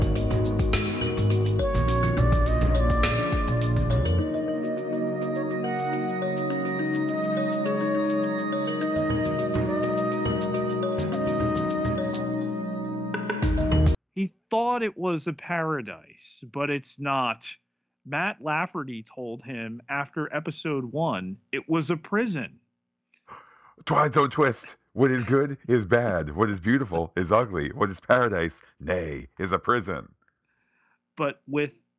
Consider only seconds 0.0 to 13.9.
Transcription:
Already playing: upright bass G#1, analog synth pad D#3 G#3 B3 F#4
0.02 kalimba F#4, kick, open hi-hat, high bongo, high conga, shaker
0.15 kalimba F#4, open hi-hat, shaker
0.30 upright bass G#1, kalimba F#4, open hi-hat, high bongo, low conga, shaker
0.45 shaker
0.59 kalimba F#4, kick, open hi-hat, high bongo, shaker
0.73 upright bass G#2, snare, open hi-hat, shaker
0.88 kalimba F#4, shaker
1.01 kalimba A#4, low conga, shaker
1.17 upright bass G#1, open hi-hat, shaker
1.30 kalimba F#4, open hi-hat, shaker
1.45 open hi-hat, high bongo, shaker
1.59 kalimba C#5, bansuri C#5, kick, high bongo, shaker
1.75 upright bass A#1, open hi-hat, high conga, shaker
1.88 analog synth pad D3 F3 A#3 F4, kalimba C#4, open hi-hat, shaker
2.03 kalimba F4, open hi-hat, high conga, shaker
2.17 upright bass A#1, kalimba D4, bansuri D5, low conga, shaker
2.32 kick, open hi-hat, high conga, shaker
2.46 bansuri D#5, open hi-hat, shaker
2.61 upright bass A#1, open hi-hat, high bongo, low conga, shaker
2.69 bansuri D#5
2.75 kalimba C#5, bansuri D#5, shaker
2.80 bansuri D5
2.90 kick, open hi-hat, high bongo, shaker
3.03 upright bass A#2, kalimba G#4, snare, open hi-hat, shaker
3.18 kalimba D4, shaker
3.32 kalimba D4, kick, shaker
3.48 upright bass A#1, open hi-hat, shaker
3.62 open hi-hat, shaker
3.77 kick, open hi-hat, high conga, shaker
3.90 kalimba C#5, high conga, low conga, shaker
4.05 upright bass F2, kalimba A#4, open hi-hat, shaker
4.18 analog synth pad C#3 F#3 A#3 D#4, kalimba D#4, synth texture D#5, bansuri D#5, shaker
4.34 kalimba D#5, shaker
4.48 kalimba A#4
4.63 kalimba F#4, shaker
4.77 kalimba F#4, shaker
4.93 kalimba F#4, shaker
5.22 kalimba F#4, shaker
5.35 bansuri C#5, shaker
5.50 kalimba F#4, shaker
5.63 kalimba A#4, bansuri F#5
5.79 shaker
5.93 kalimba F#4, shaker
6.08 shaker
6.22 kalimba C#5
6.37 shaker
6.50 analog synth pad G#3, kalimba C#4, shaker
6.65 kalimba F#4, shaker
6.79 kalimba D#4
6.94 shaker
7.08 bansuri D#5, shaker
7.23 shaker
7.37 kalimba C#5
7.52 shaker
7.65 kalimba G#4, bansuri C#5, shaker
7.81 kalimba D#4, shaker
7.95 kalimba D#4
8.10 shaker
8.23 shaker
8.39 shaker
8.52 kalimba C#5
8.67 kalimba A#4, shaker
8.80 analog synth pad B2 F#3 G#3, kalimba D#4, bansuri D#5, shaker
8.96 kalimba D#5, high conga, shaker
9.10 kalimba A#4, low conga
9.25 kalimba F#4, high conga, shaker
9.39 kalimba F#4, shaker
9.54 kalimba F#4, high bongo, low conga, shaker
9.67 bansuri D5
9.80 kalimba F#4, bansuri D#5, high bongo, shaker
9.97 shaker
10.12 kalimba F#4, shaker
10.25 kalimba A#4, low conga
10.41 shaker
10.54 kalimba F#4, shaker
10.70 high bongo, shaker
10.83 kalimba C#5
10.98 high conga, shaker
11.12 kalimba C#4, bansuri D#5 F5, shaker
11.27 kalimba F#4, high conga, shaker
11.40 kalimba D#4, low conga
11.55 high bongo, high conga, shaker
11.70 shaker
11.85 high bongo, low conga, shaker
11.98 kalimba C#5
12.13 high bongo, shaker
13.14 cross-stick
13.30 cross-stick
13.42 analog synth pad C#3 F#3 A#3 D#4, kalimba D#4, kick, open hi-hat, impact, shaker
13.58 kalimba D#5, high conga, shaker
13.71 upright bass D#2, kalimba A#4, high bongo, low conga
13.86 kalimba F#4, kick, open hi-hat, high conga, shaker

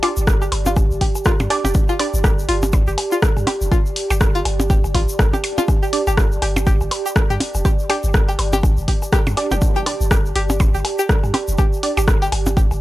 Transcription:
Already playing: ambient pad G4 D5 A5
0.03 synth stab D4 G4 D5, synth pluck F4, open hi-hat, percussion blips
0.17 sub bass G1, shaker
0.27 kick, cross-stick, shaker
0.42 synth pluck G4, percussion blips, shaker
0.52 sub bass G1, open hi-hat, percussion blips
0.66 synth pluck F4, percussion blips, shaker
0.76 kick, percussion blips, shaker
0.91 sub bass G1, shaker
1.01 synth pluck G4, kick, open hi-hat
1.15 percussion blips, shaker
1.25 synth pluck F4, kick, cross-stick, percussion blips, shaker
1.40 sub bass G2, percussion blips, shaker
1.50 synth stab D4 G4 D5, open hi-hat, percussion blips
1.65 sub bass F1, synth pluck G4, percussion blips, shaker
1.74 kick, shaker
1.89 synth pluck F4, percussion blips, shaker
1.99 synth stab D4 G4 D5, open hi-hat, percussion blips
2.14 sub bass G1, shaker
2.24 synth pluck G4, kick, cross-stick, percussion blips, shaker
2.39 shaker
2.49 sub bass G1, synth pluck F4, open hi-hat
2.62 percussion blips, shaker
2.73 kick, percussion blips, shaker
2.87 sub bass G1, synth pluck G4, shaker
2.98 open hi-hat, percussion blips
3.12 synth pluck F4, shaker
3.22 kick, cross-stick, shaker
3.37 sub bass G2, percussion blips, shaker
3.47 synth pluck G4, open hi-hat, percussion blips
3.61 sub bass F1, shaker
3.72 synth pluck F4, kick, percussion blips, shaker
3.86 shaker
3.96 open hi-hat
4.10 sub bass G1, synth pluck G4, percussion blips, shaker
4.21 kick, cross-stick, percussion blips, shaker
4.35 synth pluck F4, shaker
4.45 sub bass G1, open hi-hat, percussion blips
4.60 percussion blips, shaker
4.70 synth pluck G4, kick, shaker
4.84 sub bass G1, percussion blips, shaker
4.94 sub bass A#1, synth pluck F4, kick, open hi-hat, percussion blips
5.09 shaker
5.19 sub bass G1, kick, cross-stick, percussion blips, shaker
5.33 synth pluck G4, percussion blips, shaker
5.44 open hi-hat, percussion blips
5.58 synth pluck F4, percussion blips, shaker
5.68 kick, percussion blips, shaker
5.83 synth pluck G4, shaker
5.93 synth stab D4 G4 D5, open hi-hat
6.07 sub bass G1, synth pluck G4, percussion blips, shaker
6.17 kick, cross-stick, percussion blips, shaker
6.32 shaker
6.42 sub bass G1, synth pluck G4, open hi-hat, percussion blips
6.56 percussion blips, shaker
6.67 synth pluck G4, kick, shaker
6.81 sub bass G1, percussion blips, shaker
6.91 open hi-hat, percussion blips
7.06 synth pluck G4, shaker
7.16 kick, cross-stick, percussion blips, shaker
7.30 sub bass G2, synth pluck G4, shaker
7.40 open hi-hat, percussion blips
7.55 sub bass F1, percussion blips, shaker
7.65 synth pluck G4, kick, percussion blips, shaker
7.79 shaker
7.90 synth stab D4 G4 D5, synth pluck G4, open hi-hat, percussion blips
8.04 sub bass G1, shaker
8.14 kick, cross-stick, shaker
8.28 synth pluck G4, percussion blips, shaker
8.39 sub bass G1, open hi-hat, percussion blips
8.53 synth pluck G4, percussion blips, shaker
8.63 kick, percussion blips, shaker
8.77 sub bass G1, shaker
8.88 synth pluck G4, kick, open hi-hat
9.02 percussion blips, shaker
9.12 synth pluck G4, kick, cross-stick, percussion blips, shaker
9.27 sub bass G2, percussion blips, shaker
9.37 synth stab D4 G4 D5, open hi-hat, percussion blips
9.51 sub bass F1, synth pluck G4, zap, percussion blips, shaker
9.62 kick, shaker
9.76 synth pluck G4, percussion blips, shaker
9.86 synth stab D4 G4 D5, open hi-hat, percussion blips
10.01 sub bass G1, shaker
10.11 synth pluck G4, kick, cross-stick, percussion blips, shaker
10.26 shaker
10.35 sub bass G1, synth pluck G4, open hi-hat
10.49 percussion blips, shaker
10.60 kick, percussion blips, shaker
10.74 sub bass G1, synth pluck G4, shaker
10.85 open hi-hat, percussion blips
10.99 synth pluck G4, shaker
11.09 kick, cross-stick, shaker
11.24 sub bass G2, percussion blips, shaker
11.34 synth pluck G4, open hi-hat, percussion blips
11.48 sub bass F1, shaker
11.58 synth pluck G4, kick, percussion blips, shaker
11.73 shaker
11.83 synth stab D4 G4 D5, open hi-hat
11.97 sub bass G1, synth pluck G4, percussion blips, shaker
12.08 kick, cross-stick, percussion blips, shaker
12.22 synth pluck G4, shaker
12.32 sub bass G1, open hi-hat, percussion blips
12.46 percussion blips, shaker
12.57 synth pluck G4, kick, shaker
12.71 sub bass G1, percussion blips, shaker

